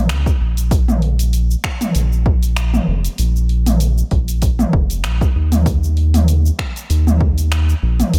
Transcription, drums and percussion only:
0.09 finger snap medium
0.09 open hi-hat medium
0.09 shaker medium
0.26 kick loud
0.26 shaker soft
0.57 open hi-hat soft
0.57 shaker medium
0.71 kick loud
0.71 open hi-hat medium
0.71 shaker medium
0.88 mid tom medium
0.88 shaker soft
1.02 open hi-hat soft
1.19 open hi-hat soft
1.19 shaker medium
1.33 open hi-hat medium
1.33 shaker medium
1.51 shaker soft
1.64 finger snap medium
1.64 kick medium
1.64 open hi-hat soft
1.81 mid tom medium
1.81 open hi-hat soft
1.81 shaker medium
1.95 open hi-hat medium
1.95 shaker medium
2.12 shaker soft
2.26 kick loud
2.43 open hi-hat soft
2.43 shaker medium
2.56 finger snap medium
2.56 open hi-hat soft
2.56 shaker medium
2.74 mid tom medium
2.74 shaker soft
3.05 open hi-hat soft
3.05 shaker medium
3.18 open hi-hat medium
3.18 shaker medium
3.36 shaker soft
3.49 open hi-hat soft
3.66 mid tom medium
3.66 open hi-hat soft
3.66 shaker medium
3.80 open hi-hat medium
3.80 shaker medium
3.98 shaker soft
4.11 kick medium
4.11 open hi-hat soft
4.28 open hi-hat soft
4.28 shaker medium
4.42 kick medium
4.42 open hi-hat medium
4.42 shaker medium
4.59 mid tom medium
4.59 shaker soft
4.73 kick loud
4.90 open hi-hat soft
4.90 shaker medium
5.04 finger snap medium
5.04 open hi-hat soft
5.04 shaker medium
5.21 kick loud
5.21 shaker soft
5.52 mid tom medium
5.52 open hi-hat soft
5.52 shaker medium
5.66 kick loud
5.66 open hi-hat soft
5.66 shaker medium
5.84 shaker soft
5.97 open hi-hat soft
6.14 mid tom medium
6.14 open hi-hat soft
6.14 shaker medium
6.28 open hi-hat medium
6.28 shaker medium
6.46 shaker soft
6.59 finger snap medium
6.59 kick medium
6.59 open hi-hat soft
6.76 open hi-hat soft
6.76 shaker medium
6.90 open hi-hat medium
6.90 shaker medium
7.07 mid tom medium
7.07 shaker soft
7.21 kick loud
7.38 open hi-hat soft
7.38 shaker medium
7.52 finger snap medium
7.52 open hi-hat medium
7.52 shaker medium
7.69 shaker soft
8.00 mid tom medium
8.00 open hi-hat soft
8.00 shaker medium
8.14 open hi-hat medium
8.14 shaker medium

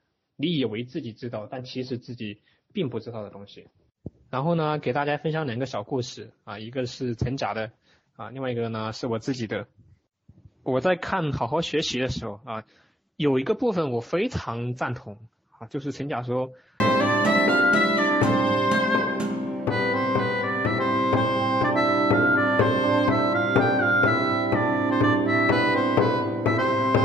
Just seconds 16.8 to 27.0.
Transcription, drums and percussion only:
17.25 riq medium
17.48 frame drum medium
17.73 riq medium
17.73 frame drum soft
18.21 riq medium
18.21 frame drum medium
18.47 riq soft
18.71 riq medium
18.95 frame drum medium
19.20 riq medium
19.43 frame drum soft
19.67 frame drum medium
20.15 frame drum medium
20.65 frame drum medium
20.89 frame drum soft
21.13 frame drum medium
21.61 frame drum medium
22.10 frame drum medium
22.35 frame drum soft
22.59 frame drum medium
23.08 frame drum medium
23.56 frame drum medium
23.80 frame drum soft
24.03 frame drum medium
24.28 frame drum soft
24.52 frame drum medium
24.77 frame drum soft
25.01 frame drum medium
25.25 frame drum soft
25.49 frame drum medium
25.97 frame drum medium
26.46 frame drum medium
26.71 frame drum soft
26.94 frame drum loud

